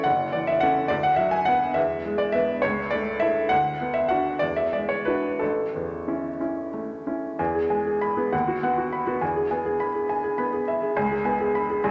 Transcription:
0.04 0.88 F#1 medium
0.04 0.33 F#5 medium
0.32 0.79 E3 soft
0.32 0.47 D5 medium
0.47 0.62 E5 medium
0.60 0.88 C#4 soft
0.60 0.88 A4 soft
0.60 0.89 F#5 medium
0.88 1.73 D2 medium
0.88 1.03 D5 medium
1.03 1.18 F#5 medium
1.16 1.64 F#3 soft
1.16 1.31 E5 medium
1.31 1.46 G#5 medium
1.45 1.73 B3 soft
1.45 1.74 B4 medium
1.45 1.75 F#5 medium
1.74 2.61 E2 medium
1.74 2.19 E5 medium
2.05 2.52 G#3 soft
2.18 2.34 D5 medium
2.32 2.61 B3 soft
2.32 2.61 B4 soft
2.32 2.63 E5 medium
2.62 3.48 C#2 medium
2.62 2.92 C#5 medium
2.91 3.39 A3 soft
2.91 3.21 D5 medium
3.20 3.48 E4 soft
3.20 3.48 A4 soft
3.20 3.50 E5 medium
3.49 4.38 D2 medium
3.49 3.94 F#5 medium
3.81 4.29 B3 soft
3.94 4.09 E5 medium
4.08 4.38 D4 soft
4.08 4.38 F#4 soft
4.08 4.40 F#5 medium
4.39 5.37 E2 soft
4.39 4.56 D5 medium
4.56 4.73 E5 medium
4.73 5.27 G#3 soft
4.73 4.89 D5 medium
4.89 5.06 C#5 medium
5.05 5.38 D4 soft
5.05 5.37 F#4 soft
5.05 5.40 B4 medium
5.39 7.35 A1 soft
5.39 6.40 A4 medium
5.75 6.27 E2 soft
6.08 6.37 C#4 soft
6.08 6.37 E4 soft
6.40 6.69 C#4 soft
6.40 6.69 E4 soft
6.74 7.26 A3 soft
7.07 7.36 C#4 soft
7.07 7.36 E4 soft
7.39 8.30 E2 medium
7.39 7.64 G#5 soft
7.55 7.80 G#4 soft
7.70 7.95 G#3 soft
7.70 7.95 G#5 soft
7.86 8.11 G#4 soft
8.01 8.26 B5 medium
8.17 8.32 B3 soft
8.17 8.32 G#4 soft
8.32 9.19 D#2 medium
8.32 8.56 F#5 soft
8.48 8.71 F#4 soft
8.63 8.86 B3 soft
8.63 8.86 F#5 soft
8.78 9.01 F#4 soft
8.93 9.16 B5 medium
9.07 9.21 B3 soft
9.07 9.21 F#4 soft
9.21 10.92 E2 medium
9.21 9.45 G#5 medium
9.36 9.60 G#4 soft
9.51 9.74 B3 soft
9.51 9.74 G#5 soft
9.65 9.89 G#4 soft
9.80 10.04 B5 soft
9.95 10.18 G#4 soft
10.09 10.33 G#5 medium
10.24 10.47 G#4 soft
10.38 10.62 B3 soft
10.38 10.61 B5 soft
10.53 10.76 G#4 soft
10.68 10.91 E5 medium
10.82 10.96 G#4 soft
10.97 11.82 C#2 medium
10.97 11.20 G#5 medium
11.11 11.34 G#4 medium
11.25 11.48 B3 soft
11.25 11.49 G#5 medium
11.40 11.64 G#4 medium
11.55 11.78 B5 medium
11.70 11.84 G#4 soft
11.84 11.90 C2 medium
11.84 11.90 G#5 medium

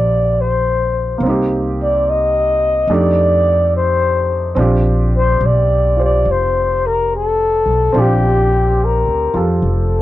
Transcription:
0.00 1.17 A#1 medium
0.00 1.16 A#3 soft
0.00 1.21 C4 soft
0.00 1.23 F4 soft
0.00 1.25 G4 soft
0.00 0.42 D5 medium
0.41 1.23 C5 medium
1.18 2.85 C2 medium
1.18 2.88 A#3 soft
1.23 2.90 C4 soft
1.23 2.89 D#4 soft
1.29 2.89 G4 soft
1.82 2.11 D5 medium
2.10 2.95 D#5 medium
2.87 4.53 F2 medium
2.87 4.58 A3 soft
2.87 4.55 D4 soft
2.87 4.58 D#4 soft
2.87 4.58 G4 soft
2.94 3.76 D5 medium
3.76 4.55 C5 medium
4.55 5.37 A#1 medium
4.55 7.91 C4 soft
4.55 7.93 D4 soft
4.55 5.95 F4 soft
4.60 5.97 G4 soft
5.17 5.47 C5 medium
5.41 6.21 B1 medium
5.46 6.00 D5 medium
5.97 7.94 F4 soft
5.97 7.95 G4 soft
5.97 7.95 C5 soft
6.04 6.33 D5 medium
6.25 7.62 F1 medium
6.31 6.88 C5 medium
6.86 7.12 A#4 medium
7.15 8.01 A4 medium
7.66 7.92 B1 medium
7.92 9.02 A#1 medium
7.92 10.01 C4 medium
7.92 10.01 D4 soft
7.92 9.33 F4 soft
7.98 9.33 G4 medium
7.98 8.86 G4 medium
8.85 9.48 A#4 medium
9.06 9.32 D2 soft
9.34 9.60 F2 medium
9.34 10.01 F4 soft
9.34 10.01 G4 soft
9.34 10.01 A4 soft
9.62 10.01 F1 medium
9.69 10.01 A4 medium

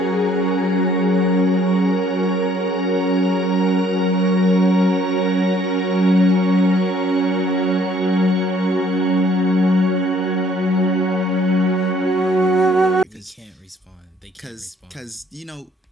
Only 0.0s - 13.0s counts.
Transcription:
0.00 11.99 F#3 medium
0.00 13.03 F#3 medium
0.00 13.03 C#4 medium
0.00 4.05 G#4 medium
0.00 13.03 A#4 medium
12.00 13.03 F#3 medium
12.00 13.03 F#4 loud
12.17 13.03 C#5 medium
12.34 13.03 B3 medium

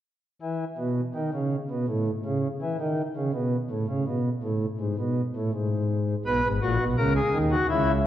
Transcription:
0.42 0.64 E3 medium
0.78 1.00 B2 medium
1.15 1.30 D#3 medium
1.33 1.56 C#3 medium
1.71 1.86 B2 medium
1.88 2.11 A2 medium
2.25 2.48 C#3 medium
2.61 2.77 E3 medium
2.80 3.02 D#3 medium
3.16 3.31 C#3 medium
3.34 3.56 B2 medium
3.70 3.86 A2 medium
3.89 4.04 C#3 medium
4.07 4.29 B2 medium
4.43 4.66 A2 medium
4.79 4.95 G#2 medium
4.98 5.21 B2 medium
5.36 5.51 A2 medium
5.53 6.15 G#2 medium
6.25 6.41 B1 medium
6.25 6.41 B2 medium
6.25 6.48 B4 medium
6.44 6.59 G#1 medium
6.44 6.59 G#2 medium
6.62 6.77 A#1 medium
6.62 6.77 A#2 medium
6.62 6.84 F#4 medium
6.80 6.95 B1 medium
6.80 6.95 B2 medium
6.97 7.20 C#2 medium
6.97 7.20 C#3 medium
6.97 7.13 A#4 medium
7.15 7.38 G#4 medium
7.33 7.56 D#2 medium
7.33 7.55 D#3 medium
7.51 7.67 F#4 medium
7.69 8.06 C#2 medium
7.69 8.06 C#3 medium
7.69 7.92 E4 medium

